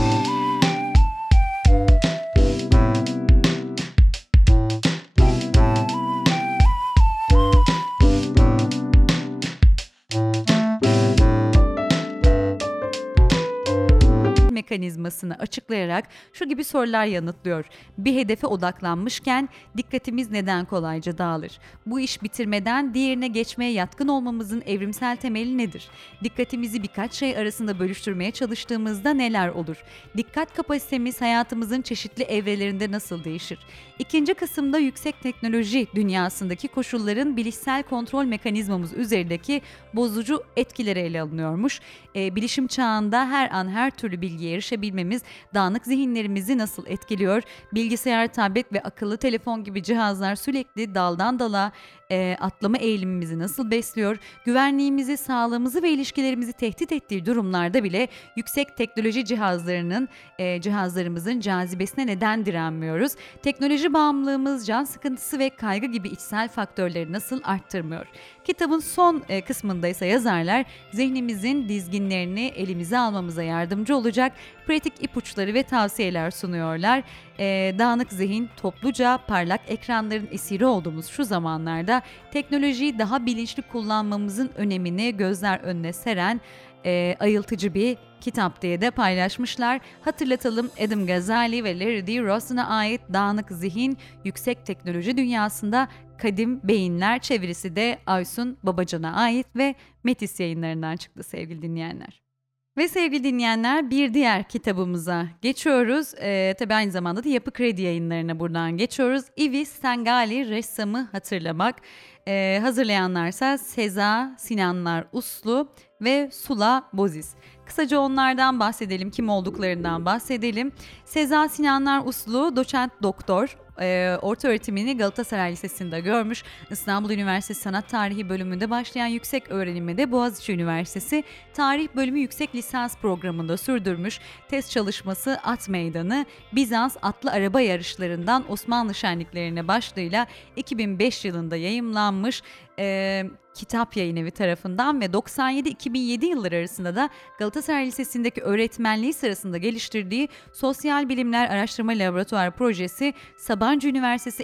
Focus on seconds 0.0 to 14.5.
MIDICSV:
0, 0, Header, 1, 5, 480
1, 0, Start_track
1, 0, Key_signature, 0, "minor"
1, 0, Tempo, 705882
1, 1850, Time_signature, 4, 2, 24, 8
1, 9855, End_track
2, 0, Start_track
2, 0, Title_t, "Flute"
2, 0, Program_c, 0, 73
2, 0, Note_on_c, 0, 81, 93
2, 189, Note_on_c, 0, 83, 99
2, 199, Note_off_c, 0, 81, 0
2, 423, Note_on_c, 0, 79, 96
2, 434, Note_off_c, 0, 83, 0
2, 659, Note_on_c, 0, 81, 85
2, 669, Note_off_c, 0, 79, 0
2, 902, Note_on_c, 0, 79, 93
2, 912, Note_off_c, 0, 81, 0
2, 1141, Note_on_c, 0, 77, 79
2, 1151, Note_off_c, 0, 79, 0
2, 1285, Note_on_c, 0, 76, 72
2, 1295, Note_off_c, 0, 77, 0
2, 1615, Note_off_c, 0, 76, 0
2, 3550, Note_on_c, 0, 79, 66
2, 3601, Note_off_c, 0, 79, 0
2, 3801, Note_on_c, 0, 81, 94
2, 4039, Note_on_c, 0, 83, 95
2, 4049, Note_off_c, 0, 81, 0
2, 4264, Note_off_c, 0, 83, 0
2, 4280, Note_on_c, 0, 79, 87
2, 4525, Note_on_c, 0, 83, 96
2, 4535, Note_off_c, 0, 79, 0
2, 4761, Note_on_c, 0, 81, 101
2, 4771, Note_off_c, 0, 83, 0
2, 4999, Note_on_c, 0, 84, 105
2, 5009, Note_off_c, 0, 81, 0
2, 5145, Note_on_c, 0, 83, 96
2, 5155, Note_off_c, 0, 84, 0
2, 5465, Note_off_c, 0, 83, 0
2, 9855, End_track
3, 0, Start_track
3, 0, Title_t, "Grand piano"
3, 0, Program_c, 1, 0
3, 0, Note_on_c, 1, 48, 66
3, 0, Note_on_c, 1, 55, 68
3, 0, Note_on_c, 1, 59, 68
3, 0, Note_on_c, 1, 62, 79
3, 627, Note_off_c, 1, 48, 0
3, 630, Note_off_c, 1, 55, 0
3, 631, Note_off_c, 1, 59, 0
3, 633, Note_off_c, 1, 62, 0
3, 1602, Note_on_c, 1, 48, 68
3, 1603, Note_on_c, 1, 55, 67
3, 1611, Note_on_c, 1, 59, 60
3, 1615, Note_on_c, 1, 64, 74
3, 1794, Note_off_c, 1, 48, 0
3, 1795, Note_off_c, 1, 55, 0
3, 1799, Note_off_c, 1, 59, 0
3, 1801, Note_off_c, 1, 64, 0
3, 1841, Note_on_c, 1, 48, 90
3, 1848, Note_on_c, 1, 55, 78
3, 1852, Note_on_c, 1, 59, 80
3, 1859, Note_on_c, 1, 64, 88
3, 2549, Note_off_c, 1, 48, 0
3, 2552, Note_off_c, 1, 55, 0
3, 2554, Note_off_c, 1, 59, 0
3, 2558, Note_off_c, 1, 64, 0
3, 3524, Note_on_c, 1, 48, 67
3, 3526, Note_on_c, 1, 55, 57
3, 3532, Note_on_c, 1, 59, 60
3, 3537, Note_on_c, 1, 64, 82
3, 3716, Note_off_c, 1, 48, 0
3, 3716, Note_off_c, 1, 55, 0
3, 3719, Note_off_c, 1, 59, 0
3, 3722, Note_off_c, 1, 64, 0
3, 3772, Note_on_c, 1, 48, 68
3, 3777, Note_on_c, 1, 55, 65
3, 3782, Note_on_c, 1, 59, 62
3, 3784, Note_on_c, 1, 64, 82
3, 4474, Note_off_c, 1, 48, 0
3, 4476, Note_off_c, 1, 55, 0
3, 4479, Note_off_c, 1, 59, 0
3, 4480, Note_off_c, 1, 64, 0
3, 5443, Note_on_c, 1, 48, 67
3, 5447, Note_on_c, 1, 55, 63
3, 5449, Note_on_c, 1, 59, 67
3, 5456, Note_on_c, 1, 62, 77
3, 5635, Note_off_c, 1, 48, 0
3, 5637, Note_off_c, 1, 55, 0
3, 5638, Note_off_c, 1, 59, 0
3, 5641, Note_off_c, 1, 62, 0
3, 5677, Note_on_c, 1, 48, 84
3, 5681, Note_on_c, 1, 55, 74
3, 5686, Note_on_c, 1, 59, 77
3, 5691, Note_on_c, 1, 62, 85
3, 6386, Note_off_c, 1, 48, 0
3, 6389, Note_off_c, 1, 55, 0
3, 6391, Note_off_c, 1, 59, 0
3, 6394, Note_off_c, 1, 62, 0
3, 7356, Note_on_c, 1, 48, 84
3, 7358, Note_on_c, 1, 55, 74
3, 7365, Note_on_c, 1, 59, 72
3, 7369, Note_on_c, 1, 64, 93
3, 7551, Note_off_c, 1, 48, 0
3, 7552, Note_off_c, 1, 55, 0
3, 7556, Note_off_c, 1, 59, 0
3, 7558, Note_off_c, 1, 64, 0
3, 7604, Note_on_c, 1, 57, 46
3, 7607, Note_on_c, 1, 55, 48
3, 7610, Note_on_c, 1, 60, 45
3, 7612, Note_on_c, 1, 62, 63
3, 7855, Note_on_c, 1, 74, 87
3, 8002, Note_off_c, 1, 74, 0
3, 8004, Note_on_c, 1, 76, 101
3, 8311, Note_off_c, 1, 76, 0
3, 8335, Note_on_c, 1, 76, 83
3, 8556, Note_off_c, 1, 76, 0
3, 8575, Note_on_c, 1, 74, 91
3, 8716, Note_on_c, 1, 72, 84
3, 8722, Note_off_c, 1, 74, 0
3, 9027, Note_off_c, 1, 72, 0
3, 9050, Note_on_c, 1, 71, 95
3, 9291, Note_on_c, 1, 72, 87
3, 9297, Note_off_c, 1, 71, 0
3, 9440, Note_off_c, 1, 72, 0
3, 9445, Note_on_c, 1, 69, 80
3, 9500, Note_off_c, 1, 57, 0
3, 9501, Note_off_c, 1, 55, 0
3, 9503, Note_off_c, 1, 60, 0
3, 9504, Note_off_c, 1, 62, 0
3, 9525, Note_on_c, 1, 55, 52
3, 9529, Note_on_c, 1, 59, 52
3, 9533, Note_on_c, 1, 60, 50
3, 9536, Note_on_c, 1, 62, 57
3, 9687, Note_off_c, 1, 69, 0
3, 9687, Note_on_c, 1, 67, 105
3, 9855, Note_off_c, 1, 55, 0
3, 9855, Note_off_c, 1, 59, 0
3, 9855, Note_off_c, 1, 60, 0
3, 9855, Note_off_c, 1, 62, 0
3, 9855, Note_off_c, 1, 67, 0
3, 9855, End_track
4, 0, Start_track
4, 0, Title_t, "Bass clarinet"
4, 0, Program_c, 2, 71
4, 0, Note_on_c, 2, 45, 96
4, 113, Note_off_c, 2, 45, 0
4, 1128, Note_on_c, 2, 43, 93
4, 1311, Note_off_c, 2, 43, 0
4, 1601, Note_on_c, 2, 43, 85
4, 1715, Note_off_c, 2, 43, 0
4, 1851, Note_on_c, 2, 45, 115
4, 2033, Note_off_c, 2, 45, 0
4, 3046, Note_on_c, 2, 45, 85
4, 3230, Note_off_c, 2, 45, 0
4, 3525, Note_on_c, 2, 47, 86
4, 3638, Note_off_c, 2, 47, 0
4, 3771, Note_on_c, 2, 45, 112
4, 3953, Note_off_c, 2, 45, 0
4, 4969, Note_on_c, 2, 43, 98
4, 5152, Note_off_c, 2, 43, 0
4, 5444, Note_on_c, 2, 43, 96
4, 5557, Note_off_c, 2, 43, 0
4, 5692, Note_on_c, 2, 45, 106
4, 5874, Note_off_c, 2, 45, 0
4, 6883, Note_on_c, 2, 45, 82
4, 7068, Note_off_c, 2, 45, 0
4, 7118, Note_on_c, 2, 57, 94
4, 7305, Note_off_c, 2, 57, 0
4, 7359, Note_on_c, 2, 45, 92
4, 7546, Note_off_c, 2, 45, 0
4, 7605, Note_on_c, 2, 45, 106
4, 7900, Note_off_c, 2, 45, 0
4, 8321, Note_on_c, 2, 43, 104
4, 8507, Note_off_c, 2, 43, 0
4, 8957, Note_on_c, 2, 47, 84
4, 9028, Note_off_c, 2, 47, 0
4, 9287, Note_on_c, 2, 43, 90
4, 9530, Note_on_c, 2, 45, 107
4, 9540, Note_off_c, 2, 43, 0
4, 9713, Note_off_c, 2, 45, 0
4, 9855, End_track
5, 0, Start_track
5, 0, Title_t, "Drums"
5, 79, Note_on_c, 9, 42, 56
5, 147, Note_off_c, 9, 42, 0
5, 169, Note_on_c, 9, 42, 71
5, 237, Note_off_c, 9, 42, 0
5, 423, Note_on_c, 9, 38, 106
5, 424, Note_on_c, 9, 42, 81
5, 491, Note_off_c, 9, 38, 0
5, 492, Note_off_c, 9, 42, 0
5, 646, Note_on_c, 9, 36, 84
5, 651, Note_on_c, 9, 42, 70
5, 714, Note_off_c, 9, 36, 0
5, 719, Note_off_c, 9, 42, 0
5, 894, Note_on_c, 9, 36, 98
5, 894, Note_on_c, 9, 42, 79
5, 962, Note_off_c, 9, 36, 0
5, 962, Note_off_c, 9, 42, 0
5, 1120, Note_on_c, 9, 42, 83
5, 1126, Note_on_c, 9, 36, 94
5, 1188, Note_off_c, 9, 42, 0
5, 1194, Note_off_c, 9, 36, 0
5, 1280, Note_on_c, 9, 42, 45
5, 1282, Note_on_c, 9, 36, 84
5, 1348, Note_off_c, 9, 42, 0
5, 1350, Note_off_c, 9, 36, 0
5, 1374, Note_on_c, 9, 42, 78
5, 1386, Note_on_c, 9, 38, 96
5, 1442, Note_off_c, 9, 42, 0
5, 1454, Note_off_c, 9, 38, 0
5, 1604, Note_on_c, 9, 36, 87
5, 1615, Note_on_c, 9, 46, 46
5, 1672, Note_off_c, 9, 36, 0
5, 1683, Note_off_c, 9, 46, 0
5, 1764, Note_on_c, 9, 42, 50
5, 1832, Note_off_c, 9, 42, 0
5, 1849, Note_on_c, 9, 42, 83
5, 1851, Note_on_c, 9, 36, 107
5, 1917, Note_off_c, 9, 42, 0
5, 1919, Note_off_c, 9, 36, 0
5, 2004, Note_on_c, 9, 42, 57
5, 2072, Note_off_c, 9, 42, 0
5, 2084, Note_on_c, 9, 42, 69
5, 2152, Note_off_c, 9, 42, 0
5, 2236, Note_on_c, 9, 36, 89
5, 2304, Note_off_c, 9, 36, 0
5, 2340, Note_on_c, 9, 38, 108
5, 2341, Note_on_c, 9, 42, 77
5, 2408, Note_off_c, 9, 38, 0
5, 2409, Note_off_c, 9, 42, 0
5, 2567, Note_on_c, 9, 42, 71
5, 2577, Note_on_c, 9, 38, 32
5, 2635, Note_off_c, 9, 42, 0
5, 2645, Note_off_c, 9, 38, 0
5, 2708, Note_on_c, 9, 36, 85
5, 2776, Note_off_c, 9, 36, 0
5, 2814, Note_on_c, 9, 42, 73
5, 2882, Note_off_c, 9, 42, 0
5, 2950, Note_on_c, 9, 36, 85
5, 3018, Note_off_c, 9, 36, 0
5, 3038, Note_on_c, 9, 42, 79
5, 3046, Note_on_c, 9, 36, 92
5, 3106, Note_off_c, 9, 42, 0
5, 3114, Note_off_c, 9, 36, 0
5, 3196, Note_on_c, 9, 42, 50
5, 3264, Note_off_c, 9, 42, 0
5, 3286, Note_on_c, 9, 42, 85
5, 3298, Note_on_c, 9, 38, 100
5, 3354, Note_off_c, 9, 42, 0
5, 3366, Note_off_c, 9, 38, 0
5, 3523, Note_on_c, 9, 36, 88
5, 3526, Note_on_c, 9, 46, 54
5, 3591, Note_off_c, 9, 36, 0
5, 3594, Note_off_c, 9, 46, 0
5, 3680, Note_on_c, 9, 42, 55
5, 3748, Note_off_c, 9, 42, 0
5, 3768, Note_on_c, 9, 42, 91
5, 3771, Note_on_c, 9, 36, 109
5, 3836, Note_off_c, 9, 42, 0
5, 3839, Note_off_c, 9, 36, 0
5, 3916, Note_on_c, 9, 42, 57
5, 3984, Note_off_c, 9, 42, 0
5, 4005, Note_on_c, 9, 42, 70
5, 4073, Note_off_c, 9, 42, 0
5, 4258, Note_on_c, 9, 38, 116
5, 4259, Note_on_c, 9, 42, 72
5, 4326, Note_off_c, 9, 38, 0
5, 4327, Note_off_c, 9, 42, 0
5, 4488, Note_on_c, 9, 36, 85
5, 4492, Note_on_c, 9, 42, 67
5, 4556, Note_off_c, 9, 36, 0
5, 4560, Note_off_c, 9, 42, 0
5, 4737, Note_on_c, 9, 36, 98
5, 4739, Note_on_c, 9, 42, 69
5, 4805, Note_off_c, 9, 36, 0
5, 4807, Note_off_c, 9, 42, 0
5, 4962, Note_on_c, 9, 42, 76
5, 4968, Note_on_c, 9, 36, 93
5, 5030, Note_off_c, 9, 42, 0
5, 5036, Note_off_c, 9, 36, 0
5, 5117, Note_on_c, 9, 42, 49
5, 5123, Note_on_c, 9, 36, 87
5, 5185, Note_off_c, 9, 42, 0
5, 5191, Note_off_c, 9, 36, 0
5, 5212, Note_on_c, 9, 42, 90
5, 5223, Note_on_c, 9, 38, 101
5, 5280, Note_off_c, 9, 42, 0
5, 5291, Note_off_c, 9, 38, 0
5, 5444, Note_on_c, 9, 36, 88
5, 5451, Note_on_c, 9, 46, 49
5, 5512, Note_off_c, 9, 36, 0
5, 5519, Note_off_c, 9, 46, 0
5, 5598, Note_on_c, 9, 42, 48
5, 5666, Note_off_c, 9, 42, 0
5, 5692, Note_on_c, 9, 36, 101
5, 5692, Note_on_c, 9, 42, 83
5, 5760, Note_off_c, 9, 36, 0
5, 5760, Note_off_c, 9, 42, 0
5, 5840, Note_on_c, 9, 42, 59
5, 5908, Note_off_c, 9, 42, 0
5, 5926, Note_on_c, 9, 42, 75
5, 5994, Note_off_c, 9, 42, 0
5, 6076, Note_on_c, 9, 36, 95
5, 6144, Note_off_c, 9, 36, 0
5, 6180, Note_on_c, 9, 38, 115
5, 6181, Note_on_c, 9, 42, 82
5, 6248, Note_off_c, 9, 38, 0
5, 6249, Note_off_c, 9, 42, 0
5, 6407, Note_on_c, 9, 42, 78
5, 6417, Note_on_c, 9, 38, 37
5, 6475, Note_off_c, 9, 42, 0
5, 6485, Note_off_c, 9, 38, 0
5, 6546, Note_on_c, 9, 36, 95
5, 6614, Note_off_c, 9, 36, 0
5, 6653, Note_on_c, 9, 42, 80
5, 6721, Note_off_c, 9, 42, 0
5, 6877, Note_on_c, 9, 42, 84
5, 6945, Note_off_c, 9, 42, 0
5, 7030, Note_on_c, 9, 42, 51
5, 7098, Note_off_c, 9, 42, 0
5, 7123, Note_on_c, 9, 42, 76
5, 7135, Note_on_c, 9, 38, 92
5, 7191, Note_off_c, 9, 42, 0
5, 7203, Note_off_c, 9, 38, 0
5, 7367, Note_on_c, 9, 46, 51
5, 7435, Note_off_c, 9, 46, 0
5, 7600, Note_on_c, 9, 42, 85
5, 7604, Note_on_c, 9, 36, 92
5, 7668, Note_off_c, 9, 42, 0
5, 7672, Note_off_c, 9, 36, 0
5, 7842, Note_on_c, 9, 42, 69
5, 7853, Note_on_c, 9, 36, 91
5, 7910, Note_off_c, 9, 42, 0
5, 7921, Note_off_c, 9, 36, 0
5, 8096, Note_on_c, 9, 38, 116
5, 8096, Note_on_c, 9, 42, 72
5, 8164, Note_off_c, 9, 38, 0
5, 8164, Note_off_c, 9, 42, 0
5, 8322, Note_on_c, 9, 36, 80
5, 8326, Note_on_c, 9, 42, 71
5, 8390, Note_off_c, 9, 36, 0
5, 8394, Note_off_c, 9, 42, 0
5, 8569, Note_on_c, 9, 42, 69
5, 8637, Note_off_c, 9, 42, 0
5, 8795, Note_on_c, 9, 42, 77
5, 8863, Note_off_c, 9, 42, 0
5, 8958, Note_on_c, 9, 36, 89
5, 9026, Note_off_c, 9, 36, 0
5, 9044, Note_on_c, 9, 42, 89
5, 9055, Note_on_c, 9, 38, 92
5, 9112, Note_off_c, 9, 42, 0
5, 9123, Note_off_c, 9, 38, 0
5, 9289, Note_on_c, 9, 42, 70
5, 9357, Note_off_c, 9, 42, 0
5, 9446, Note_on_c, 9, 36, 94
5, 9514, Note_off_c, 9, 36, 0
5, 9526, Note_on_c, 9, 42, 91
5, 9529, Note_on_c, 9, 36, 109
5, 9594, Note_off_c, 9, 42, 0
5, 9597, Note_off_c, 9, 36, 0
5, 9767, Note_on_c, 9, 42, 75
5, 9779, Note_on_c, 9, 36, 87
5, 9835, Note_off_c, 9, 42, 0
5, 9847, Note_off_c, 9, 36, 0
5, 9855, End_track
0, 0, End_of_file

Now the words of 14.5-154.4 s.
mekanizmasını açıklayarak şu gibi sorular yanıtlıyor. Bir hedefe odaklanmışken dikkatimiz neden kolayca dağılır? Bu iş bitirmeden diğerine geçmeye yatkın olmamızın evrimsel temeli nedir? Dikkatimizi birkaç şey arasında bölüştürmeye çalıştığımızda neler olur? Dikkat kapasitemiz hayatımızın çeşitli evrelerinde nasıl değişir? İkinci kısımda yüksek teknoloji dünyasındaki koşulların bilişsel kontrol mekanizmamız üzerindeki bozucu etkileri ele alınıyormuş. E, bilişim çağında her an her türlü bilgiye erişebilmemiz dağınık zihinlerimizi nasıl etkiliyor? Bilgisayar, tablet ve akıllı telefon gibi cihazlar sürekli daldan dala e, atlama eğilimimizi nasıl besliyor, güvenliğimizi, sağlığımızı ve ilişkilerimizi tehdit ettiği durumlarda bile yüksek teknoloji cihazlarının e, cihazlarımızın cazibesine neden direnmiyoruz? Teknoloji bağımlılığımız, can sıkıntısı ve kaygı gibi içsel faktörleri nasıl arttırmıyor? Kitabın son e, kısmında ise yazarlar zihnimizin dizginlerini elimize almamıza yardımcı olacak pratik ipuçları ve tavsiyeler sunuyorlar. E, dağınık zihin, topluca parlak ekranların esiri olduğumuz şu zamanlarda teknolojiyi daha bilinçli kullanmamızın önemini gözler önüne seren e, ayıltıcı bir kitap diye de paylaşmışlar. Hatırlatalım Adam Gazali ve Larry D. Ross'una ait Dağınık Zihin, Yüksek Teknoloji Dünyasında Kadim Beyinler çevirisi de Aysun Babacan'a ait ve Metis yayınlarından çıktı sevgili dinleyenler. Ve sevgili dinleyenler bir diğer kitabımıza geçiyoruz. Ee, tabii aynı zamanda da Yapı Kredi yayınlarına buradan geçiyoruz. Ivi Stengali Ressamı Hatırlamak. Ee, hazırlayanlarsa Seza Sinanlar Uslu ve Sula Bozis. Kısaca onlardan bahsedelim, kim olduklarından bahsedelim. Seza Sinanlar Uslu, doçent doktor, e, orta öğretimini Galatasaray Lisesi'nde görmüş. İstanbul Üniversitesi Sanat Tarihi bölümünde başlayan yüksek öğrenimi de Boğaziçi Üniversitesi Tarih Bölümü Yüksek Lisans programında sürdürmüş. Test çalışması At Meydanı, Bizans atlı araba yarışlarından Osmanlı şenliklerine başlığıyla 2005 yılında yayımlanmış. E, Kitap Yayın Evi tarafından ve 97-2007 yılları arasında da Galatasaray Lisesi'ndeki öğretmenliği sırasında geliştirdiği Sosyal Bilimler Araştırma Laboratuvar Projesi Sabancı Üniversitesi